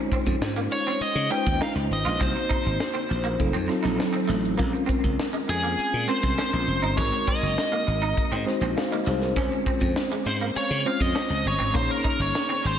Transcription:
Already playing: G#3 C#4 D#4 F4 C5
0.12 C4, kick, closed hi-hat
0.26 F2, kick, closed hi-hat
0.41 G#2, snare
0.56 A#3, closed hi-hat
0.71 C#5, muted clean electric guitar stroke, closed hi-hat
0.87 C4, snare, closed hi-hat
1.00 D#5, muted slap bass stroke, closed hi-hat
1.15 C#3, closed hi-hat
1.30 G#3 C#4 D#4 F4 B4 G5, closed hi-hat
1.38 C5
1.46 D#2, kick, snare, closed hi-hat
1.61 D#4 F5, snare
1.75 C#2, muted clean electric guitar stroke, closed hi-hat
1.90 G#1 D#5, closed hi-hat
2.05 A#1 F4, snare, closed hi-hat
2.20 C2 A#3 C4 D#4 F#4 C5, kick, closed hi-hat
2.36 muted clean electric guitar stroke, closed hi-hat
2.49 D#4, kick, closed hi-hat
2.65 G#1, closed hi-hat
2.80 snare
2.94 C4, closed hi-hat
3.09 A#1, muted clean electric guitar stroke, closed hi-hat
3.24 A#3, closed hi-hat
3.39 F1 F#3 C4 D#4 F4 A4, kick, closed hi-hat
3.53 F2 C4, closed hi-hat
3.68 F#3 C4 D#4 F4 A4, muted clean electric guitar stroke, snare, closed hi-hat
3.83 A#1 D#4, snare, closed hi-hat
3.98 muted clean electric guitar stroke, snare
4.13 C4, closed hi-hat
4.28 A1 A3, closed hi-hat
4.45 closed hi-hat
4.57 A#1 G#3 A#3 C4 C#4 F4 A#4, kick, closed hi-hat
4.73 muted clean electric guitar stroke, closed hi-hat
4.86 C4, kick, closed hi-hat
5.04 C#2, kick, closed hi-hat
5.19 snare
5.33 G#3, closed hi-hat
5.48 F2 G#4, muted clean electric guitar stroke, closed hi-hat
5.63 A#3, closed hi-hat
5.78 muted slap bass stroke, closed hi-hat
5.93 A#2, closed hi-hat
6.07 G#3 C4 C#4 F4 A#4 C5, closed hi-hat
6.23 C2, kick, snare, closed hi-hat
6.38 C#4, snare
6.53 A#1, muted clean electric guitar stroke, closed hi-hat
6.67 F1, closed hi-hat
6.82 G1 D#4, closed hi-hat
6.97 G#1 G#3 C4 D#4 F#4 A#4 C#5, kick, closed hi-hat
7.12 muted clean electric guitar stroke, closed hi-hat
7.27 C4 D#5, kick, closed hi-hat
7.42 F#1, closed hi-hat
7.58 snare
7.72 A#3, closed hi-hat
7.87 G#1, muted clean electric guitar stroke, closed hi-hat
8.02 D#4, closed hi-hat
8.17 kick, closed hi-hat
8.31 G#2 C4, closed hi-hat
8.46 G#3 C4 D#4 F#4 C5, muted clean electric guitar stroke, snare, closed hi-hat
8.61 A#1 C4, closed hi-hat
8.76 F5, muted clean electric guitar stroke, snare
8.92 A#3 C5 D#5, closed hi-hat
9.06 C2 F#3 G#4 C5, closed hi-hat
9.22 F#4 A#4, snare, closed hi-hat
9.36 C#2 G#3 C4 C#4 F4 C5, kick, closed hi-hat
9.52 muted clean electric guitar stroke, closed hi-hat
9.66 C4, kick, closed hi-hat
9.80 F2, kick, closed hi-hat
9.96 snare
10.10 G#3, closed hi-hat
10.26 G#2 C5, muted clean electric guitar stroke, closed hi-hat
10.41 A#3, closed hi-hat
10.55 C#5, muted slap bass stroke, closed hi-hat
10.70 C#3, closed hi-hat
10.85 G#3 C4 C#4 F4 C5 F5, closed hi-hat
11.00 F2 D#5, kick, closed hi-hat
11.15 C#4, snare
11.30 C#2, muted clean electric guitar stroke, closed hi-hat
11.45 G1 C#5, closed hi-hat
11.59 G#1 C4, closed hi-hat
11.73 A#1 A#3 C#4 D#4 G#4 C5 C#5, kick, closed hi-hat
11.89 A#4, muted clean electric guitar stroke, closed hi-hat
12.04 D#4, kick, closed hi-hat
12.19 G1 C#5, closed hi-hat
12.35 snare
12.49 C4, closed hi-hat
12.63 G#1 C5, muted clean electric guitar stroke, closed hi-hat

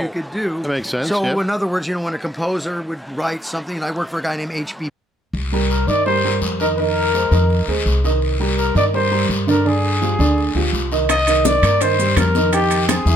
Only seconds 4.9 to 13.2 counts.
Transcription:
5.33 C2, long guiro
5.52 G3 G4 A#4
5.70 A#4, short guiro
5.87 G2 D#3 D#4 D5 D#5, short guiro
6.06 G3 G4 A#4 C5, long guiro
6.24 G3 G4 A#4
6.41 F2, short guiro
6.60 D#3 D#4 A#4 D#5, short guiro
6.78 D#3 D#4 A#4 D#5, long guiro
7.14 G#3 G#4 C5, short guiro
7.31 F2 D#3 D#4 D#5, short guiro
7.50 long guiro
7.68 D2 G#3 G#4 C5
7.85 C2, short guiro
8.04 D#3 D#4 D#5, short guiro
8.22 long guiro
8.40 G3 G4 A#4
8.58 A#4, short guiro
8.75 G2 D#3 D#4 D5 D#5, short guiro
8.94 G3 G4 A#4 C5, long guiro
9.11 G3 G4 A#4
9.29 G2, short guiro
9.47 D3 D4 A#4 D5, short guiro
9.65 D3 D4 G#4 D5, long guiro
10.01 F3 F4 G4, short guiro
10.19 D2 D3 D4 D5, short guiro
10.38 long guiro
10.55 D2 F3 F4 G4
10.73 C2, short guiro
10.91 D#3 D#4 D#5, short guiro
11.09 D#5, high bongo, high conga, high timbale, long guiro, maracas
11.27 D#3 D#4, high bongo, high conga, high timbale, maracas
11.45 D5, high bongo, high conga, short guiro, maracas
11.63 G2 A#3 A#4, high bongo, high conga, high timbale, short guiro, maracas
11.81 D#3 D#4 C5, high bongo, high conga, high timbale, long guiro, maracas
11.99 G3 G4, high conga, maracas
12.16 F2 A#4, high bongo, low bongo, high conga, high timbale, short guiro, maracas
12.35 D#3 D#4, high bongo, high conga, short guiro, maracas
12.53 D#3 D#4 G4, high bongo, high conga, high timbale, long guiro, maracas
12.71 high conga, high timbale, maracas
12.88 C4 G#4 C5, high bongo, high conga, high timbale, short guiro, maracas
13.06 E2 E4 E5, high bongo, high conga, short guiro, maracas

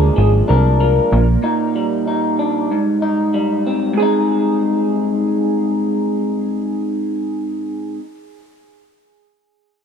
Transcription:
Already playing: D2 A#2 F3 G#3 D4 G#4
0.16 G#1 F3 G#4
0.48 C2 D4 A#4
0.80 F3 A#4
1.12 A#1 A#2
1.43 A#2 D#4
1.75 G3
2.07 D#4
2.39 D4
2.71 G#2
3.02 D#4
3.34 G3
3.67 C4
3.94 G#2
3.98 C4 G#4
4.02 D#4

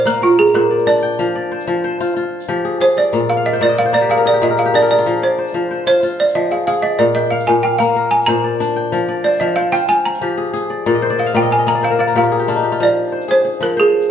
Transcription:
Already playing: A#2 D5 G5
0.05 A#3 A#4 F5, shaker
0.22 F4 A#4, shaker
0.39 G#4
0.46 shaker
0.54 A#2 A#4 C5
0.71 D5
0.79 shaker
0.87 D4 D5, shaker
1.03 G5
1.19 F3, shaker
1.35 D5
1.52 C5
1.60 shaker
1.68 F3
1.84 C5, shaker
2.00 F4 C5, shaker
2.08 shaker
2.16 F4, shaker
2.41 shaker
2.48 F3 G4
2.65 G#4
2.73 shaker
2.81 G#4 C5, shaker
2.97 D5
3.13 A#2, shaker
3.30 F5
3.37 F5
3.45 D5 D#5
3.53 C5, shaker
3.61 A#2 D5
3.69 D#5, shaker
3.77 D5 F5
3.86 C5
3.93 A#3 D5, shaker
4.01 G4
4.09 G#4 F5
4.18 A#4
4.26 G#4 D5
4.33 G4, shaker
4.42 A#2 G#4 D#5
4.50 A#4
4.58 G#4 F5, shaker
4.66 G4
4.74 D4 G#4 D5, shaker
4.82 A#4
4.91 G#4 D5
4.98 F4, shaker
5.06 F3, shaker
5.22 C5 D5
5.38 C5
5.47 shaker
5.54 F3
5.71 C5, shaker
5.87 F4 C5, shaker
6.03 F4, shaker
6.20 D5
6.28 shaker
6.35 F3 D#5
6.51 G#4 F5
6.60 shaker
6.67 G#4 F5, shaker
6.77 shaker
6.82 D5 D#5
6.99 A#2 D5, shaker
7.15 D#5 G5
7.31 F5
7.40 shaker
7.47 A#2 G#5
7.63 F5 G5, shaker
7.79 A#3 F5, shaker
7.96 A#4, shaker
8.11 G#5
8.21 shaker
8.26 A#2 C5 A#5, shaker
8.44 D5
8.53 shaker
8.60 D4, shaker
8.76 G5
8.92 F3, shaker
9.09 D5
9.24 C5 D5
9.33 shaker
9.40 F3 D#5
9.56 C5 F5, shaker
9.72 F4 C5 G5, shaker
9.88 F4 G#5, shaker
10.05 A#5
10.14 shaker
10.22 F3 G4
10.38 G#4
10.46 shaker
10.54 G#4, shaker
10.70 D5
10.86 A#2 D5, shaker
10.94 D#5
11.02 C5, shaker
11.10 D5, shaker
11.18 D#5 F5
11.26 F5, shaker
11.34 A#2 D5 G5
11.42 D#5, shaker
11.51 F5 G#5
11.59 D#5
11.67 A#3 D#5 A#5, shaker
11.75 D5, shaker
11.83 C5 F5
11.90 A#4, shaker
11.99 D5 F5
12.07 A#4, shaker
12.15 A#2 G4 F5
12.23 F4
12.32 G#4
12.40 G4, shaker
12.48 D4 F4, shaker
12.56 D#4
12.63 G4, shaker
12.72 F4
12.80 F3 D5, shaker
13.05 shaker
13.12 C5
13.21 shaker
13.28 G#4 C5
13.45 G#4, shaker
13.53 shaker
13.61 F3 A#4, shaker
13.77 G#4 C5
14.01 shaker

